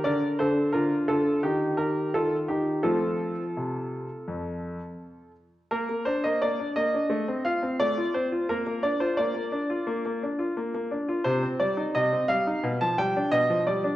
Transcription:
<<
  \new Staff \with { instrumentName = "Grand piano" } { \time 4/4 \key bes \major \tempo 4 = 86 <bes' d''>8 <a' c''>8 <f' bes'>8 <f' a'>8 <ees' g'>8 <g' bes'>8 <f' a'>8 <ees' g'>8 | <f' a'>2.~ <f' a'>8 r8 | bes'8 c''16 ees''16 d''8 ees''4 f''8 d''8 c''8 | bes'8 d''16 c''16 d''2~ d''8 r8 |
c''8 d''8 ees''8 f''8. a''16 g''8 ees''8 d''8 | }
  \new Staff \with { instrumentName = "Grand piano" } { \time 4/4 \key bes \major d8 d8 d8 d8 ees8 ees8 ees8 ees8 | <f a c'>4 c4 f,4 r4 | bes16 bes16 d'16 bes16 bes16 d'16 bes16 d'16 a16 c'16 f'16 c'16 a16 f'16 c'16 f'16 | bes16 bes16 d'16 f'16 bes16 bes16 d'16 f'16 bes16 bes16 d'16 f'16 bes16 bes16 d'16 f'16 |
c16 c'16 g16 ees'16 c16 c'16 g16 ees'16 b,16 f16 g16 d'16 b,16 f16 g16 d'16 | }
>>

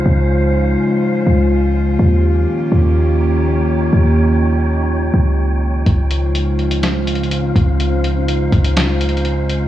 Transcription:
<<
  \new Staff \with { instrumentName = "Synth texture" } { \time 4/4 \key des \lydian \tempo 4 = 124 <des' c'' f''>1 | <ees' des'' g''>1~ | <ees' des'' g''>1 | <des' c'' f''>1~ |
<des' c'' f''>1 | }
  \new Staff \with { instrumentName = "Analog synth pad" } { \time 4/4 \key des \lydian <des aes ees' f' c''>1 | <ees bes des' g'>1~ | <ees bes des' g'>1 | <des aes ees' f' c''>1~ |
<des aes ees' f' c''>1 | }
  \new Staff \with { instrumentName = "808-style bass" } { \clef bass \time 4/4 \key des \lydian des,4. r4 des,4. | ees,4 r8 ees,2~ ees,8 | ees,2~ ees,8 des,4. | des,2.~ des,8 des,8~ |
des,4. des,2~ des,8 | }
  \new DrumStaff \with { instrumentName = "Drums" } \drummode { \time 4/4 r4 r4 r4 r4 | r4 r4 r4 r4 | r4 r4 r4 r4 | <hh bd>8 hh8 hh8 hh16 hh16 \tuplet 3/2 { <hh sn>16 r16 r16 hh16 hh16 hh16 } hh8 <hh bd>8 |
hh8 hh8 hh8 <hh bd>16 hh16 \tuplet 3/2 { <hh sn>16 r16 r16 hh16 hh16 hh16 } hh8 hh8 | }
>>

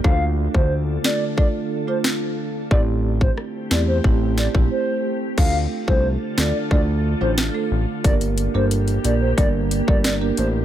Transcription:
<<
  \new Staff \with { instrumentName = "Soft synth lead" } { \time 4/4 \key d \minor \tempo 4 = 90 f''8 r16 c''8 r16 d''8 d''16 r8 c''16 r4 | d''16 r8 c''16 r8 d''16 c''16 r8 d''16 r16 c''8. r16 | f''8 r16 c''8 r16 d''8 d''16 r8 c''16 r4 | d''16 r8 c''16 r8 d''16 c''16 d''16 r8 d''16 d''16 r16 c''16 r16 | }
  \new Staff \with { instrumentName = "Marimba" } { \time 4/4 \key d \minor <a d' f' a'>4. <a d' f' a'>8 <a d' f' a'>16 r8 <a d' f' a'>16 r4 | <a c' e' g'>4. <a c' e' g'>8 <a c' e' g'>16 r8 <a c' e' g'>16 r4 | <a d' f' a'>8. <a d' f' a'>16 r8 <a d' f' a'>16 r16 <a d' f' a'>16 r8 <a d' f' a'>16 r16 <a d' f' a'>16 r8 | <bes d' g' bes'>8. <bes d' g' bes'>16 r8 <bes d' g' bes'>16 r16 <bes d' g' bes'>16 r8 <bes d' g' bes'>16 r16 <bes d' g' bes'>16 r8 | }
  \new Staff \with { instrumentName = "Ambient pad" } { \time 4/4 \key d \minor <d d' f' a'>1 | <a c' g'>1 | <d d' f' a'>1 | <bes g'>1 | }
  \new Staff \with { instrumentName = "Analog synth bass" } { \clef bass \time 4/4 \key d \minor d,8. d,8. r2 r8 | a,,4 r8 e,8 a,,8. bes,,16 r4 | d,8 r16 c,8 r16 d,16 r16 d,8. a,,8 r16 a,,16 r16 | g,,8. g,,8. bes,,8 g,,8. g,,8. a,,8 | }
  \new DrumStaff \with { instrumentName = "Drums" } \drummode { \time 4/4 bd8. bd16 r8 sn8 bd4 sn4 | bd8. bd16 ss8 sn8 bd8 sn16 bd16 r4 | <cymc bd>8. bd16 r8 sn8 bd4 sn4 | <hh bd>16 hh16 hh8 hh16 hh16 hh8 <hh bd>8 hh16 bd16 <hh sn>8 hh8 | }
>>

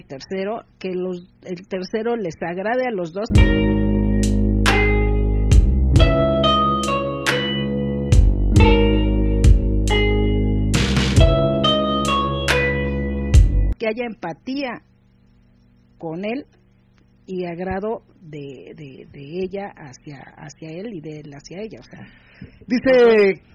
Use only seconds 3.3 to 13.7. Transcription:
<<
  \new Staff \with { instrumentName = "Clean electric guitar" } { \time 6/8 \key cis \dorian \tempo 4. = 46 ais'4 r8 gis'4 r8 | e''8 dis''8 cis''8 b'4 r8 | ais'4 r8 gis'4 r8 | e''8 dis''8 cis''8 b'4 r8 | }
  \new Staff \with { instrumentName = "Tine electric piano" } { \time 6/8 \key cis \dorian <gis dis' fis' ais' cis''>2. | <cis cis' e' b' cis''>2. | <gis dis' fis' ais' b' cis''>2. | <cis cis' e' b' cis''>2. | }
  \new Staff \with { instrumentName = "Analog synth bass" } { \clef bass \time 6/8 \key cis \dorian gis,,2~ gis,,8 bis,,8 | cis,2~ cis,8 g,,8 | gis,,2~ gis,,8 bis,,8 | cis,2~ cis,8 g,,8 | }
  \new DrumStaff \with { instrumentName = "Drums" } \drummode { \time 6/8 <hh bd>4 hh8 <hc hh>4 <hh bd>8 | <hh bd>4 hh8 <hc hh>4 <hh bd>8 | <hh bd>4 <hh bd>8 hh4 <hh sn>16 sn16 | <hh bd>4 hh8 <hc hh>4 <hh bd>8 | }
>>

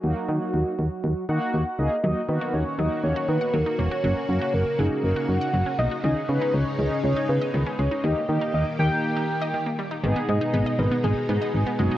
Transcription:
<<
  \new Staff \with { instrumentName = "Soft synth lead" } { \time 4/4 \key dis \phrygian \tempo 4 = 120 fis'2~ fis'8 fis''4 dis''8 | dis''8 b'8 cis''8 dis''8 cis''8 b'8 ais'8 cis''8~ | cis''4 ais'8 gis'8 ais'8 fis''4 dis''8 | dis''8 b'8 cis''8 dis''8 cis''8 b'4 cis''8 |
dis''4 dis''8 g''2 r8 | r8 dis''4 b'8 gis'8 gis'4 fis'8 | }
  \new Staff \with { instrumentName = "Analog polysynth" } { \time 4/4 \key dis \phrygian <ais dis' fis'>4. r4 <ais dis' fis'>8 r8 <ais dis' gis'>8 | <ais dis' fis'>8 <ais dis' fis'>8 r8 <ais dis' fis'>4. r4 | <ais cis' fis'>8 <ais cis' fis'>8 r8 <ais cis' dis'>4. r4 | <cis' dis' gis'>8 <cis' dis' b'>8 r8 <cis' dis' gis'>4. r4 |
<ais dis' g'>8 <ais dis' g'>8 r8 <ais dis' g'>4. r4 | <b dis' gis'>4. r4 <b dis' gis'>8 r8 <b dis' gis'>8 | }
  \new Staff \with { instrumentName = "Synth arpeggio sound" } { \time 4/4 \key dis \phrygian r1 | fis16 r8 fis'16 r8 fis16 r8 fis'16 r16 fis''16 fis16 dis'16 ais16 fis'16 | fis16 r8 fis'16 r8 fis16 r8 fis'16 r16 fis''16 fis16 cis'16 ais16 fis'16 | dis16 r8 dis'16 r8 dis16 r8 dis'16 r16 dis''16 dis16 cis'16 gis16 dis'16 |
dis16 r8 dis'16 r8 dis16 r8 dis'16 r16 dis''16 dis16 ais16 g16 dis'16 | dis16 b16 gis16 dis'16 b16 dis''16 dis16 b16 gis16 r16 b16 dis''16 r16 b16 gis16 dis'16 | }
  \new Staff \with { instrumentName = "String machine" } { \time 4/4 \key dis \phrygian << { r1 | <ais fis'>1~ | <ais fis'>1 | <gis dis'>1 |
<ais g'>1 | <gis dis'>1 | } \\ { r1 | dis1 | cis1~ | cis1 |
dis1 | b,1 | } >> }
  \new Staff \with { instrumentName = "FM bass" } { \clef bass \time 4/4 \key dis \phrygian dis,16 r16 dis16 r16 dis,16 r16 dis,16 r16 dis,16 r16 dis16 r16 dis,16 r16 cis,16 r16 | dis,16 r16 dis16 r16 dis,16 r16 dis,16 r16 dis,16 r16 dis16 r16 dis,16 r16 e,,16 r16 | fis,,16 r16 fis,16 r16 fis,,16 r16 fis,,16 r16 fis,,16 r16 fis,16 r16 fis,,16 r16 b,,16 r16 | cis,16 r16 cis16 r16 cis,16 r16 cis,16 r16 cis,16 r16 cis16 r16 cis,16 r16 cis,16 r16 |
dis,16 r16 dis16 r16 dis,16 r16 dis,16 r2 r16 | gis,,16 r16 gis,16 r16 gis,,16 r16 gis,,16 r16 gis,,16 r16 gis,16 r16 gis,,16 r16 fis,,16 r16 | }
>>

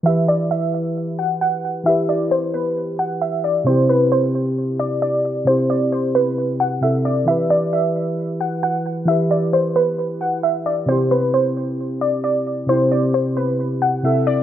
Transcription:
<<
  \new Staff \with { instrumentName = "Synth pluck" } { \time 4/4 \key e \minor \tempo 4 = 133 e''8 d''8 e''4. fis''8 fis''4 | e''8 d''8 c''8 b'4 fis''8 e''8 d''8 | c''8 b'8 c''4. d''8 d''4 | c''8 d''8 c''8 b'4 fis''8 e''8 d''8 |
e''8 d''8 e''4. fis''8 fis''4 | e''8 d''8 c''8 b'4 fis''8 e''8 d''8 | c''8 b'8 c''4. d''8 d''4 | c''8 d''8 c''8 b'4 fis''8 e''8 d''8 | }
  \new Staff \with { instrumentName = "Synth keys" } { \time 4/4 \key e \minor <e e' g' b'>1 | <e e' g' b'>1 | <c c' e' g'>1 | <c c' e' g'>2. <c c' e' a'>4 |
<e e' g' b'>1 | <e e' g' b'>1 | <c c' e' g'>1 | <c c' e' g'>2. <c c' e' a'>4 | }
>>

